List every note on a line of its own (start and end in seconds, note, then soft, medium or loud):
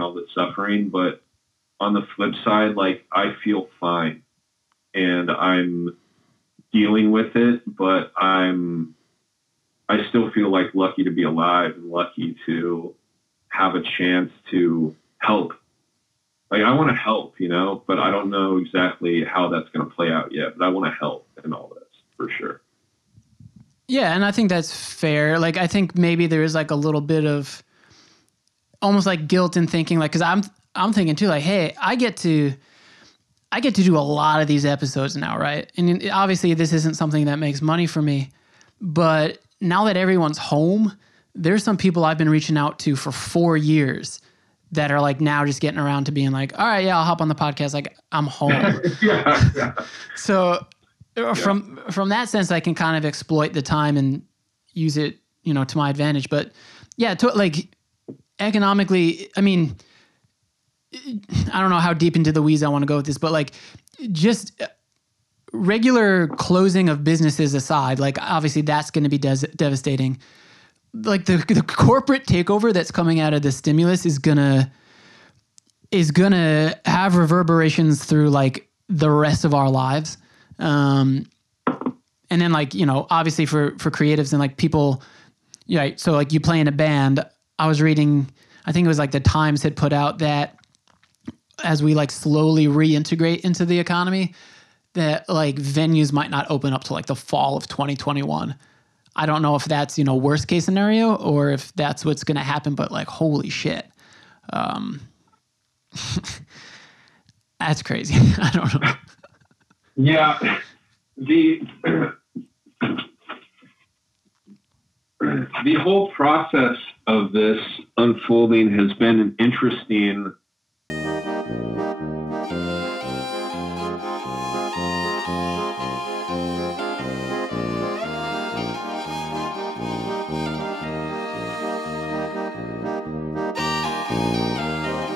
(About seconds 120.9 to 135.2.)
120.90 121.19 D#2 medium
120.90 121.95 D#5 loud
121.02 121.18 G3 medium
121.02 121.18 A#3 medium
121.02 121.19 D#4 medium
121.02 121.19 G4 medium
121.24 121.40 G3 medium
121.24 121.40 A#3 medium
121.24 121.41 D#4 medium
121.24 121.41 G4 medium
121.46 121.77 A#1 loud
121.75 121.91 G3 medium
121.75 121.91 A#3 medium
121.75 121.92 D#4 medium
121.75 121.92 G4 medium
122.00 122.30 D#2 medium
122.29 122.44 G3 medium
122.29 122.44 A#3 medium
122.29 122.44 D#4 medium
122.29 122.45 G4 medium
122.44 122.53 D#4 medium
122.44 122.52 G5 medium
122.50 122.81 F2 loud
122.50 123.04 C4 loud
122.50 123.03 F5 loud
122.80 122.95 G#3 medium
122.80 122.95 C4 soft
122.80 122.96 F4 medium
122.80 122.96 G#4 medium
123.01 123.19 C2 medium
123.01 123.54 C4 medium
123.01 123.52 G5 loud
123.31 123.46 G#3 medium
123.31 123.47 C4 medium
123.31 123.47 F4 medium
123.31 123.47 G#4 medium
123.50 123.95 F2 medium
123.50 123.77 F4 medium
123.50 123.75 G#5 medium
123.76 123.94 G#3 medium
123.76 123.94 C4 medium
123.76 123.88 F4 medium
123.76 123.87 G#5 loud
123.81 123.95 F4 soft
123.81 123.95 G#4 medium
124.00 124.16 G#3 medium
124.00 124.16 C4 medium
124.00 124.25 D#4 medium
124.00 124.17 F4 medium
124.00 124.17 G#4 medium
124.00 124.21 G5 medium
124.20 124.73 F4 medium
124.20 124.74 G#5 loud
124.25 124.55 C2 medium
124.52 124.67 G#3 medium
124.52 124.67 C4 medium
124.52 124.68 F4 medium
124.52 124.68 G#4 medium
124.73 125.06 F2 loud
124.73 125.19 F4 loud
124.73 125.19 A#5 loud
125.02 125.18 G#3 medium
125.02 125.19 C4 medium
125.02 125.19 F4 medium
125.02 125.19 G#4 medium
125.17 125.27 G4 medium
125.17 125.27 A#5 medium
125.25 125.58 F2 loud
125.25 125.78 F4 loud
125.25 125.74 G#5 loud
125.54 125.70 G#3 soft
125.54 125.70 C4 soft
125.54 125.71 F4 medium
125.54 125.71 G#4 medium
125.74 126.30 G#5 loud
125.78 125.95 C2 medium
125.78 126.32 F4 medium
126.05 126.22 G#3 medium
126.05 126.22 C4 soft
126.05 126.22 F4 soft
126.05 126.23 G#4 medium
126.28 126.71 F2 medium
126.28 126.79 C4 medium
126.28 126.81 G5 loud
126.55 126.70 G#3 medium
126.55 126.70 C4 medium
126.55 126.71 F4 soft
126.55 126.71 G#4 medium
126.77 126.93 G#3 medium
126.77 126.93 C4 medium
126.77 127.02 D4 medium
126.77 126.93 F4 medium
126.77 126.94 G#4 medium
126.77 127.00 F5 medium
126.99 127.30 C2 medium
126.99 127.52 C4 medium
126.99 127.51 D#5 loud
127.28 127.44 G#3 medium
127.28 127.44 C4 medium
127.28 127.44 F4 medium
127.28 127.45 G#4 medium
127.51 127.82 A#1 loud
127.51 128.07 G#3 medium
127.51 128.04 D5 loud
127.79 127.95 G#3 medium
127.79 127.96 C4 medium
127.79 127.96 F4 medium
127.79 127.96 G#4 medium
128.03 128.34 D#2 medium
128.03 128.58 A#3 loud
128.03 128.59 F5 loud
128.31 128.47 G3 medium
128.31 128.47 A#3 soft
128.31 128.47 D#4 medium
128.31 128.47 G4 medium
128.53 128.70 A#1 loud
128.53 128.77 D#4 medium
128.57 128.76 G5 loud
128.75 128.95 F4 medium
128.75 128.93 G#5 medium
128.82 128.99 G3 medium
128.82 128.99 A#3 soft
128.82 128.99 D#4 medium
128.82 129.00 G4 medium
128.92 129.07 D#4 medium
128.92 129.07 G5 loud
129.05 129.48 D#2 medium
129.05 129.31 D#4 medium
129.05 129.31 G#5 loud
129.31 129.47 G3 medium
129.31 129.47 A#3 medium
129.31 129.47 D#4 medium
129.31 129.54 F4 medium
129.31 129.48 G4 medium
129.31 129.53 G#5 medium
129.54 129.69 G3 medium
129.54 129.70 A#3 medium
129.54 129.70 D#4 medium
129.54 129.77 D#4 medium
129.54 129.70 G4 medium
129.54 129.75 G5 medium
129.76 130.07 A#1 medium
129.76 129.93 D#4 medium
129.76 129.93 G#5 medium
129.91 130.29 D#4 medium
129.91 130.29 G5 medium
130.05 130.21 G3 medium
130.05 130.21 A#3 medium
130.05 130.22 D#4 medium
130.05 130.22 G4 medium
130.28 130.59 D#2 loud
130.28 130.48 D#4 medium
130.28 130.48 G5 loud
130.46 130.53 D4 medium
130.46 130.56 F5 loud
130.52 130.63 D#4 medium
130.52 130.62 G5 medium
130.56 130.73 G3 medium
130.56 130.73 A#3 medium
130.56 130.73 D#4 medium
130.56 130.73 G4 medium
130.60 130.84 D4 medium
130.60 130.85 F5 medium
130.80 131.11 D#2 medium
130.80 133.06 A#3 medium
130.80 133.07 D#5 loud
131.08 131.24 G3 medium
131.08 131.25 A#3 medium
131.08 131.25 D#4 soft
131.08 131.25 G4 medium
131.34 131.50 A#1 medium
131.60 131.76 G3 medium
131.60 131.76 A#3 medium
131.60 131.76 D#4 medium
131.60 131.77 G4 medium
131.86 132.27 D#2 medium
132.10 132.25 G3 medium
132.10 132.25 A#3 medium
132.10 132.25 D#4 medium
132.10 132.26 G4 medium
132.33 132.47 G3 medium
132.33 132.48 A#3 medium
132.33 132.48 D#4 medium
132.33 132.48 G4 medium
132.55 132.85 A#1 medium
132.82 132.98 G3 medium
132.82 132.98 A#3 medium
132.82 132.99 D#4 medium
132.82 132.99 G4 medium
133.06 133.36 D#2 medium
133.34 133.50 G3 medium
133.34 133.50 A#3 medium
133.34 133.50 D#4 medium
133.34 133.50 G4 medium
133.56 133.88 D#2 medium
133.56 133.87 G4 loud
133.56 133.85 A#5 loud
133.84 134.01 D#3 medium
133.84 134.01 G3 soft
133.84 134.02 A#3 medium
133.84 134.02 D#4 medium
133.84 134.06 F4 loud
133.84 134.02 G4 medium
133.84 134.07 G#5 loud
134.06 134.62 A#1 loud
134.06 134.35 D#4 loud
134.06 134.36 G#5 loud
134.34 134.52 D#3 medium
134.34 134.52 G3 medium
134.34 134.53 A#3 medium
134.34 134.60 D#4 medium
134.34 134.53 D#4 medium
134.34 134.53 G4 medium
134.34 134.60 G5 loud
134.58 135.02 D#2 loud
134.58 134.87 A#3 medium
134.58 134.86 F5 loud
134.83 135.00 D#3 medium
134.83 135.00 G3 medium
134.83 135.00 A#3 medium
134.83 135.05 C4 medium
134.83 135.01 D#4 medium
134.83 135.01 G4 medium
134.83 135.03 D#5 loud
135.02 135.10 F4 medium
135.02 135.10 G#5 medium
135.07 135.16 D#3 medium
135.07 135.16 G3 medium
135.07 135.16 A#3 medium
135.07 135.16 D#4 medium
135.07 135.16 G4 medium
135.07 135.16 G5 medium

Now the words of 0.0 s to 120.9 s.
all the suffering but on the flip side like i feel fine and I'm dealing with it, but I'm I still feel like lucky to be alive and lucky to have a chance to help. Like I want to help, you know, but I don't know exactly how that's going to play out yet. But I want to help in all this for sure. Yeah, and I think that's fair. Like I think maybe there is like a little bit of almost like guilt in thinking like cuz I'm I'm thinking too like hey, I get to I get to do a lot of these episodes now, right? And obviously this isn't something that makes money for me, but now that everyone's home, there's some people I've been reaching out to for 4 years that are like now just getting around to being like, "All right, yeah, I'll hop on the podcast like I'm home." yeah, yeah. So uh, from from that sense, I can kind of exploit the time and use it, you know, to my advantage. But yeah, to, like economically, I mean, I don't know how deep into the weeds I want to go with this, but like just regular closing of businesses aside, like obviously that's going to be des- devastating. Like the the corporate takeover that's coming out of the stimulus is gonna is gonna have reverberations through like the rest of our lives. Um, and then like you know obviously for for creatives and like people yeah so like you play in a band i was reading i think it was like the times had put out that as we like slowly reintegrate into the economy that like venues might not open up to like the fall of 2021 i don't know if that's you know worst case scenario or if that's what's going to happen but like holy shit um that's crazy. I don't know. Yeah, the the whole process of this unfolding has been an interesting